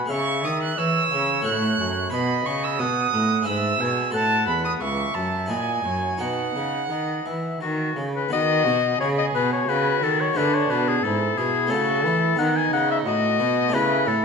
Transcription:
Already playing: B2 F#5
0.06 G#3 G#4 C#5
0.10 C#3 E5 C#6
0.44 D#3 D#6
0.63 F#6
0.78 E3 C#5 E6
1.12 C#3
1.41 A3 F#4 C#5
1.45 A2 F#6
1.79 F#2
2.10 B2 F#4 B4 D#5 B5
2.45 C#3 C#6
2.64 E6
2.79 B2 F#5 D#6
3.13 A2
3.42 G#2 G#3 E4 B4 E5
3.47 E6
3.80 B2 G#5
4.10 A2 F#4 A4 F#5 A5
4.47 E2 B5
4.65 D#6
4.81 C#2 E5 C#6
5.15 F#2 A5
5.46 A#2 E4 F#4 D#5 G#5
5.84 F#2 C#5
6.18 B2 D#4 F#4 D#5 F#5
6.56 C#3
6.90 D#3 D#5
7.26 E3 E5
7.61 D#3 F#4
7.96 C#3
8.16 B4
8.29 D#3 B3 F#4 D#5
8.66 B2
9.00 C#3 G#4 C#5
9.18 D#5
9.35 B2 B4
9.53 C#5
9.68 C#3 F#4 B4
10.03 D#3 A4
10.20 C#5
10.34 D3 G#3 B3 D4 E4 B4
10.38 D3
10.54 C#5
10.70 B2 B4
10.88 G#4
11.04 G#2 E4 A4
11.38 B2 G#4
11.67 A3 C#4 E4 A4
11.71 C#3 F#4
12.05 E3 E4
12.36 D#3 B3 D#4 F#5
12.57 G#5
12.72 C#3 F#5
12.91 E5
13.06 A2 F#4 D#5
13.40 B2
13.68 A3 C#4 E4
13.73 C#3 E4 B4
14.06 A2 A4

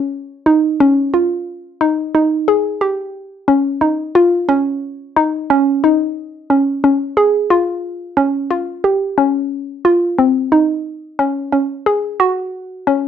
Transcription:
Already playing: C#4
0.46 D#4
0.80 C#4
1.14 F4
1.81 D#4
2.15 D#4
2.48 G#4
2.81 G4
3.48 C#4
3.81 D#4
4.15 F4
4.49 C#4
5.16 D#4
5.50 C#4
5.84 D#4
6.50 C#4
6.84 C#4
7.17 G#4
7.50 F4
8.17 C#4
8.51 F4
8.84 G4
9.18 C#4
9.85 F4
10.19 C4
10.52 D#4
11.19 C#4
11.52 C#4
11.86 G#4
12.20 F#4
12.87 C#4

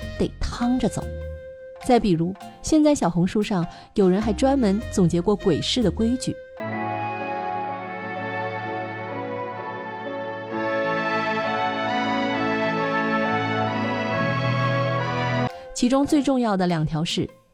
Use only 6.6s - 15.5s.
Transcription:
Already playing: E3 A3 C#4 E4 A4 E5
6.71 A2 F#3 C#4 F#4 G#4 G#5
7.20 C#4 C#5
7.67 F#4 A4 C#5 F#5
8.15 C#4 C#5
8.63 A2
9.11 C#4 B4 C#5
9.58 F#4 A4 C#5
10.05 C#4 C#5
10.52 A1 A2 A3 C#4 A4 C#5 A5
10.83 E3
10.97 C#4 E4 E5
11.14 E4
11.43 A1 C#5 F#5
11.75 E5
11.88 B3 C#4 E4 B4 B5
12.05 C#5
12.33 A1 A2 A3 A4 E5 A5
12.64 E3
12.79 C#4 E4 C#5
12.94 E4
13.23 A1 C#5 F#5
13.54 E5
13.68 B3 C#4 E4 B4 E5 B5
13.84 C#5
14.12 E1 E2 G#3 B3 C#4 E4 C#5 C#6
14.42 B2
14.58 G#3 E4
14.71 E4
14.99 E1 B3 B4 D5 B5
15.29 E5

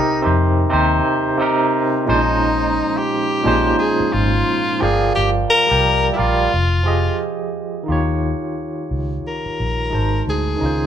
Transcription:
Already playing: C3 C4 D#4 G4 A#4
0.21 C3 C4 D#4 G4
0.26 F2 C5
0.69 C3 C4 D#4 G4
0.73 D#2 C5
1.38 C3 C4 D#4 G4
1.42 A#4
2.06 A#1 A#2 F3 G#3 C#4 D#4 C5
2.97 G4
3.43 A#1 A#2 F3 G#3 C#4 D#4 C5
3.79 G#4
4.00 muted fingered electric bass stroke
4.12 G#1 F4
4.80 G1 F3 G#4 A#4 D5 G5
4.84 F5
5.15 G1 G4
5.50 A#4
5.67 G3 G4 A#4 D5
5.71 C2 G5
6.13 G3 E4 G4
6.17 A#1 F4 A#4 D5 F5
6.54 F1
6.83 F3 F4 G4 G#4
6.87 D#5
7.83 D#3 D#4
7.88 D#2 F4 G4 C#5
8.91 C#2
9.27 A#4
9.46 muted fingered electric bass stroke
9.60 A#1
9.90 G#1 G#3 D#4 F#4 A5
9.95 C5
10.27 D2 G#4
10.56 D#3 C#4
10.61 C#2 D#4 F4
10.65 C5

